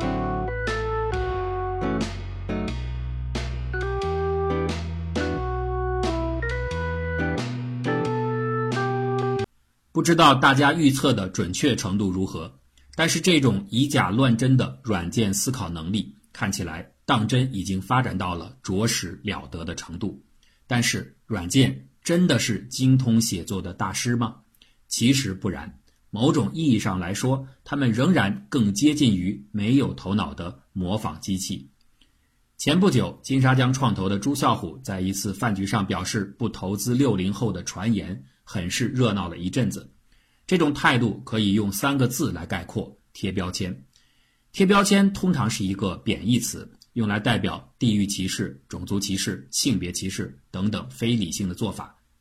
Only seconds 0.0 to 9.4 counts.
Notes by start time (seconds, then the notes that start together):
0.00 A1 D3 F#3 C4 E4 F#4, ride
0.48 B4
0.67 A4, snare, hi-hat pedal, ride
1.12 F#4, kick, ride
1.34 F#1
1.81 E3 A3 C#4
2.01 snare, hi-hat pedal, ride
2.49 F#3 A3 D#4
2.68 B1, ride
3.35 snare, hi-hat pedal, ride
3.74 F#4
3.81 G4, ride
4.02 E2, ride
4.50 E3 B3 D4 G4
4.69 snare, hi-hat pedal, ride
5.16 E3 B3 D4, snare, ride
5.21 F#4
5.37 B1
6.03 E4, snare, hi-hat pedal, ride
6.43 A#4
6.49 B4, ride
6.71 E2, ride
7.19 E3 B3 D4 G4
7.37 B2, snare, hi-hat pedal, ride
7.84 E3 B3 D4 G4 A4, ride
8.05 B2, ride
8.72 snare, hi-hat pedal, ride
8.76 G4
9.18 ride
9.23 G4
9.39 A2, ride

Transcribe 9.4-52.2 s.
不知道大家预测的准确程度如何？但是这种以假乱真的软件思考能力，看起来。当真已经发展到了着实了得的程度，但是软件真的是精通写作的大师吗？其实不然，某种意义上来说，他们仍然更接近于没有头脑的模仿机器。前不久，金沙江创投的朱啸虎在一次饭局上表示不投资六零后的传言，很是热闹了一阵子。这种态度可以用三个字来概括：贴标签。贴标签通常是一个贬义词。用来代表地域歧视、种族歧视、性别歧视等等非理性的做法。